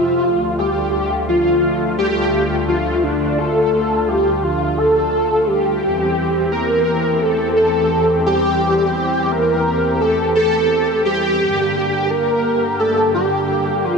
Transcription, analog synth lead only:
Already playing: F4
0.59 G4
1.29 F4
1.98 G4
2.68 F4
3.03 D4
3.38 A4
4.08 G4
4.43 F4
4.78 A4
5.47 G4
6.52 A#4
7.22 A4
7.56 A4
8.26 G4
9.31 A#4
10.01 A4
10.35 A4
11.05 G4
12.10 A#4
12.80 A4
13.15 G4
13.84 F4

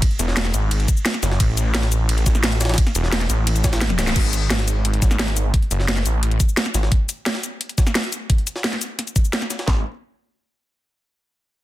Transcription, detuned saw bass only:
0.19 E1
0.54 G#1
1.23 F#1
1.40 A1
2.26 A1
2.95 E1
3.30 A1
4.16 G#1
5.02 G#1
5.71 F#1
6.05 A1
6.74 G#1
9.68 G#1

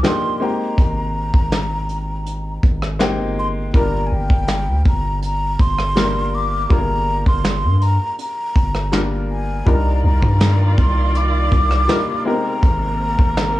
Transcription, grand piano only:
0.03 F3 A#3 D4 D#4 G4
0.40 G#3 A#3 C4 D#4 G4
2.99 G#3 A#3 C4 D#4 G4
3.73 G3 A#3 D4 F4 A#4
5.95 G3 A#3 D4 F4 A#4
6.70 G3 A#3 D4 F4 G#4
6.78 A#4
8.92 G3 A#3 D4 F4 A#4
9.66 G3 D4 D#4 F4 A#4
11.88 G3 D4 D#4 F4 A#4
12.25 G#3 B3 D#4 G4 A#4
12.32 C4

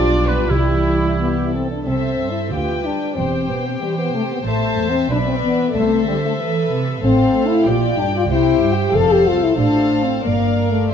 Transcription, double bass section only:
Already playing: B1
0.51 C2
1.87 C2
2.51 D2
3.17 E1
4.46 A1
5.11 B1
5.75 C2
7.03 A1
7.66 A#1
8.30 C2
8.93 F1
9.58 A1
10.24 G1

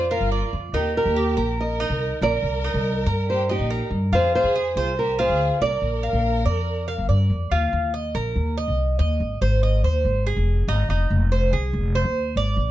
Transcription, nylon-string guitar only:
Already playing: C5
0.11 A#4
0.74 A#4
0.97 A#4
1.61 D#5
2.23 D5
3.30 C5
3.51 G4
4.15 C5
4.35 C5
4.77 G#4
4.99 A#4
5.20 C5
5.62 D5

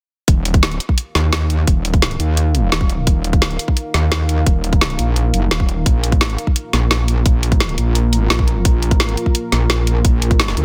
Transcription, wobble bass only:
0.28 D#1
1.15 D#2
1.67 D#1
2.20 D#2
2.72 D#1
3.07 D#1
3.94 D#2
4.46 D#1
4.99 A#1
5.34 F#1
5.51 D#1
5.86 A#1
6.73 A#1
7.26 A#1
7.78 A#1
8.30 A#1
8.65 A#1
9.52 A#1
10.05 A#1
10.57 D2

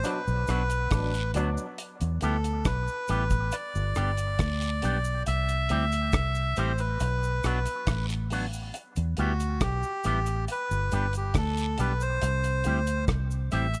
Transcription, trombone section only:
0.04 B2 F#3 D4
0.92 B2 F#3 D4
1.36 B2 F#3 D4

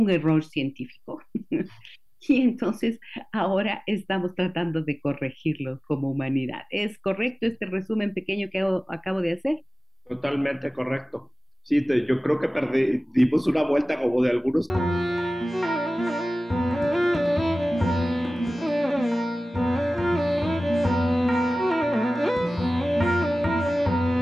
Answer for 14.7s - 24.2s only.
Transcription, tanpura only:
Already playing: A#2 F3 A#3
14.82 F3
15.40 A#3
15.97 A#3
16.55 A#2
17.14 F3
17.71 A#3
17.79 F3
18.38 A#3
18.96 A#3
19.53 A#2
20.10 F3
20.69 A#3
21.25 A#3
21.82 A#2
22.40 F3
22.96 A#3
23.54 A#3
24.10 A#2

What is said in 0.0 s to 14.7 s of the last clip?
un error científico. y entonces ahora estamos tratando de corregirlo como humanidad. ¿Es correcto este resumen pequeño que acabo de hacer? Totalmente correcto. Sí, yo creo que perdimos una vuelta como de algunos